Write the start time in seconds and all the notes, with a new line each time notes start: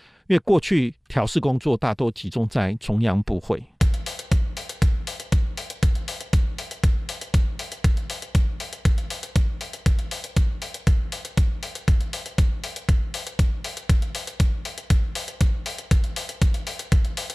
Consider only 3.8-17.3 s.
3.81 kick, closed hi-hat
3.94 closed hi-hat
4.06 open hi-hat
4.19 closed hi-hat
4.32 kick, closed hi-hat
4.57 open hi-hat
4.69 closed hi-hat
4.82 kick, closed hi-hat
5.07 open hi-hat
5.20 closed hi-hat
5.32 kick, closed hi-hat
5.57 open hi-hat
5.70 closed hi-hat
5.83 kick, closed hi-hat
5.95 closed hi-hat
6.08 open hi-hat
6.21 closed hi-hat
6.33 kick, closed hi-hat
6.58 open hi-hat
6.71 closed hi-hat
6.84 kick, closed hi-hat
7.09 open hi-hat
7.21 closed hi-hat
7.34 kick, closed hi-hat
7.59 open hi-hat
7.72 closed hi-hat
7.84 kick, closed hi-hat
7.97 closed hi-hat
8.10 open hi-hat
8.22 closed hi-hat
8.35 kick, closed hi-hat
8.60 open hi-hat
8.73 closed hi-hat
8.85 kick, closed hi-hat
8.98 closed hi-hat
9.10 open hi-hat
9.23 closed hi-hat
9.36 kick, closed hi-hat
9.61 open hi-hat
9.73 closed hi-hat
9.86 kick, closed hi-hat
9.99 closed hi-hat
10.11 open hi-hat
10.24 closed hi-hat
10.37 kick, closed hi-hat
10.62 open hi-hat
10.74 closed hi-hat
10.87 kick, closed hi-hat
11.12 open hi-hat
11.25 closed hi-hat
11.37 kick, closed hi-hat
11.63 open hi-hat
11.75 closed hi-hat
11.88 kick, closed hi-hat
12.01 closed hi-hat
12.13 open hi-hat
12.26 closed hi-hat
12.38 kick, closed hi-hat
12.64 open hi-hat
12.76 closed hi-hat
12.89 kick, closed hi-hat
13.14 open hi-hat
13.27 closed hi-hat
13.39 kick, closed hi-hat
13.64 open hi-hat
13.77 closed hi-hat
13.89 kick, closed hi-hat
14.02 closed hi-hat
14.15 open hi-hat
14.27 closed hi-hat
14.40 kick, closed hi-hat
14.65 open hi-hat
14.78 closed hi-hat
14.90 kick, closed hi-hat
15.15 open hi-hat
15.28 closed hi-hat
15.41 kick, closed hi-hat
15.66 open hi-hat
15.78 closed hi-hat
15.91 kick, closed hi-hat
16.04 closed hi-hat
16.16 open hi-hat
16.29 closed hi-hat
16.42 kick, closed hi-hat
16.54 closed hi-hat
16.67 open hi-hat
16.79 closed hi-hat
16.92 kick, closed hi-hat
17.05 closed hi-hat
17.17 open hi-hat
17.30 closed hi-hat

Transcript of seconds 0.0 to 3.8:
因为过去调试工作大多集中在中央部会，